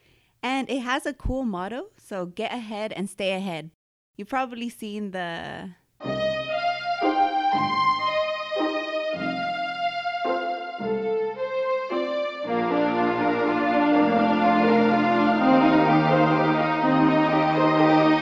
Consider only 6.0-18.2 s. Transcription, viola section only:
X:1
M:6/8
L:1/8
Q:3/8=40
K:Bb
V:1 name="Viola section"
z2 [EG] z2 [EG] | z2 [CF] z2 [CF] | D6 | E6 |]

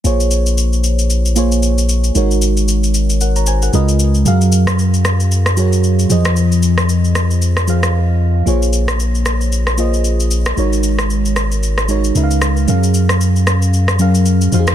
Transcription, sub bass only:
X:1
M:4/4
L:1/8
Q:"Swing 16ths" 1/4=114
K:Bbm
V:1 name="Sub bass" clef=bass
B,,,8 | A,,,6 D,,2 | G,,6- G,, F,,- | F,,8 |
B,,,8 | A,,,6 D,,2 | G,,6- G,, F,, |]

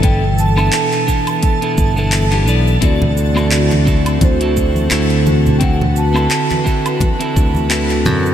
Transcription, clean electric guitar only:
X:1
M:4/4
L:1/16
Q:"Swing 16ths" 1/4=86
K:Dmix
V:1 name="Clean electric guitar"
[B,DEA] z2 [B,DEA]3 [B,DEA]3 [B,DEA]2 [B,DEA]2 [B,DEG] [B,DEd]2 | [CEFA] z2 [CEFA]3 [CEFA]3 [CEFA]3 [CEFA]4 | [CEFA] z2 [CEFA]3 [CEFA]3 [CEFA]3 [CEFA]4 |]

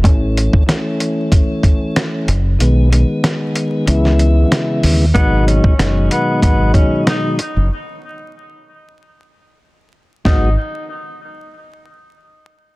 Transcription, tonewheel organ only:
X:1
M:4/4
L:1/8
Q:"Swing 16ths" 1/4=94
K:Alyd
V:1 name="Tonewheel organ" clef=bass
[E,A,C]2 [E,A,C]4- [E,A,C] z | [D,G,B,] [D,G,B,]3 [C,E,G,B,E]4 | [K:G#m] [B,,D,F,G,D]2 [B,,D,F,G,D]4- [B,,D,F,G,D] z | z8 |
[D,F,G,B,F] z6 z |]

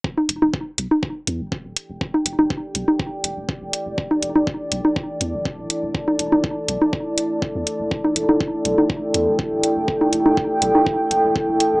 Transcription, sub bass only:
X:1
M:4/4
L:1/16
Q:1/4=122
K:Em
V:1 name="Sub bass" clef=bass
z2 E,,, E,,, z2 B,,, z3 E,, E,,, z D,,, z E,,, | z2 E,,, E,,, z2 B,,, z3 E,,, E,,, z E,,, z E,,, | z2 E,,, E,,, z2 B,,, z3 E,, E,,, z D,,, z E,,, | z2 E,,, E,,, z2 B,,, z6 E,, z E,,, |
z2 E,,, E,,, z2 B,,, z3 E,, E,,, z D,,, z E,,, | z2 E,,, E,,, z2 B,,, z3 E,,, E,,, z E,,, z E,,, |]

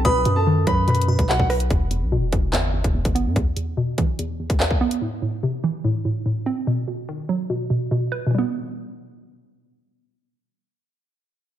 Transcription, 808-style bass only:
X:1
M:4/4
L:1/16
Q:1/4=145
K:Em
V:1 name="808-style bass" clef=bass
B,,,2 F,,4 F,,4- F,, B,,,2 B,,,3 | E,,,3 B,,,3/2 E,,,3/2 E,,,2 G,,,3 E,,,2 G,,,2 G,, | z16 | z16 |
z16 | z16 | z16 |]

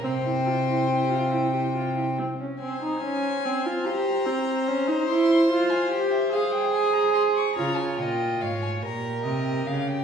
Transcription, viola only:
X:1
M:6/8
L:1/16
Q:3/8=48
K:Fm
V:1 name="Viola"
C =E F E G F E G F E C D | C E D2 C F G2 C2 D E | =E2 F2 G2 A6 | F6 G6 |]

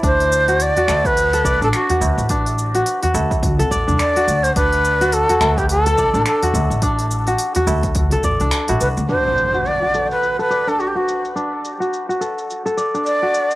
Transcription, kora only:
X:1
M:4/4
L:1/16
Q:"Swing 16ths" 1/4=106
K:Dmix
V:1 name="Kora"
D3 F z F A3 A d D2 F3 | D3 F z F A3 A d D2 F3 | D3 F z F A3 A d D2 F3 | D3 F z F A3 A d D2 F3 |
D3 F z F A3 A d D2 F3 | D3 F z F A3 A d D2 F3 |]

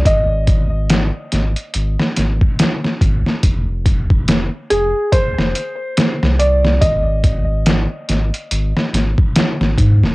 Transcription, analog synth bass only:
X:1
M:4/4
L:1/16
Q:"Swing 16ths" 1/4=71
K:Ablyd
V:1 name="Analog synth bass" clef=bass
A,,,4- A,,, z A,,, z A,,, z A,,, z3 A,,, z | F,,,4- F,,, z F,,, z2 F,,, z3 C,,3 | A,,,4- A,,, z A,,, z A,,, z A,,, z2 A,,, A,, E,,, |]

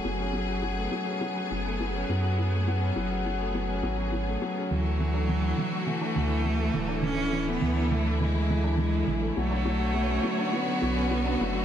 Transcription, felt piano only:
X:1
M:4/4
L:1/16
Q:1/4=103
K:F#m
V:1 name="Felt piano" clef=bass
F, C F, F F, A, F, C F, F F, A, F, C F, F | F, A, F, C F, F F, A, F, C F, F F, A, F, C | E, A, E, D E, E E, A, E, D E, E E, A, E, D | E, E E, A, E, D E, E E, A, E, D E, E E, A, |
F, D F, F F, C F, D F, F F, C F, D F, F |]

